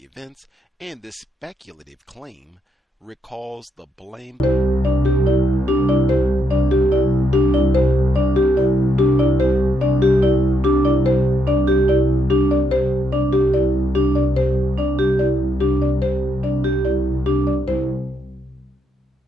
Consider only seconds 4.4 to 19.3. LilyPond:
<<
  \new Staff \with { instrumentName = "Marimba" } { \time 4/4 \key c \major \tempo 4 = 145 c''8 r8 d''8 g'8 d''8 r8 g'8 d''8 | c''8 r8 d''8 g'8 d''8 r8 g'8 d''8 | c''8 r8 d''8 g'8 d''8 r8 g'8 d''8 | c''8 r8 d''8 g'8 d''8 r8 g'8 d''8 |
c''8 r8 d''8 g'8 d''8 r8 g'8 d''8 | c''8 r8 d''8 g'8 d''8 r8 g'8 d''8 | c''8 r8 d''8 g'8 d''8 r8 g'8 d''8 | c''8 r8 d''8 g'8 d''8 r8 g'8 d''8 |
c''8 r2. r8 | }
  \new Staff \with { instrumentName = "Vibraphone" } { \time 4/4 \key c \major g'8 r8 d'8 g'8 e'8 r8 d'8 e'8 | g'8 r8 d'8 g'8 e'8 r8 d'8 e'8 | g'8 r8 d'8 g'8 e'8 r8 d'8 e'8 | g'8 r8 d'8 g'8 e'8 r8 d'8 e'8 |
g'8 r8 d'8 g'8 e'8 r8 d'8 r8 | g'8 r8 d'8 g'8 e'8 r8 d'8 r8 | g'8 r8 d'8 g'8 e'8 r8 d'8 r8 | g'8 r8 d'8 g'8 e'8 r8 d'8 r8 |
e'8 r2. r8 | }
  \new Staff \with { instrumentName = "Double bass section" } { \clef bass \time 4/4 \key c \major c,1~ | c,1~ | c,1~ | c,1~ |
c,1~ | c,1~ | c,1~ | c,1 |
c,8 r2. r8 | }
>>